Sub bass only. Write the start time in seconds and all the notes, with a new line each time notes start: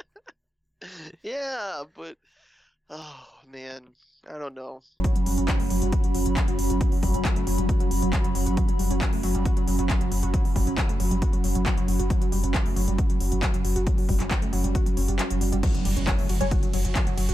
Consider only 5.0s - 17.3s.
5.26 F#1
5.38 F#1
5.60 F#1
5.70 F#1
5.82 F#1
6.15 F#1
6.26 F#1
6.48 F#1
6.59 F#1
6.70 F#1
7.03 F#1
7.14 F#1
7.36 F#1
7.47 F#1
7.58 F#1
7.91 F#1
8.02 F#1
8.24 F#1
8.35 F#1
8.46 F#1
8.79 F#1
8.90 F#1
9.13 F#1
9.23 F#1
9.35 F#1
9.67 F#1
9.79 F#1
10.01 F#1
10.12 F#1
10.23 F#1
10.56 F#1
10.67 F#1
10.89 F#1
11.00 F#1
11.11 F#1
11.44 F#1
11.55 F#1
11.77 F#1
11.88 F#1
11.99 F#1
12.32 F#1
12.43 F#1
12.66 F#1
12.76 F#1
12.88 F#1
13.20 F#1
13.32 F#1
13.54 F#1
13.65 F#1
13.76 F#1
14.09 F#1
14.20 F#1
14.42 F#1
14.53 F#1
14.64 F#1
14.97 F#1
15.08 F#1
15.30 F#1
15.41 F#1
15.52 F#1
15.85 F#1
15.96 F#1
16.19 F#1
16.29 F#1
16.41 F#1
16.73 F#1
16.85 F#1
17.07 F#1
17.17 F#1
17.29 F#1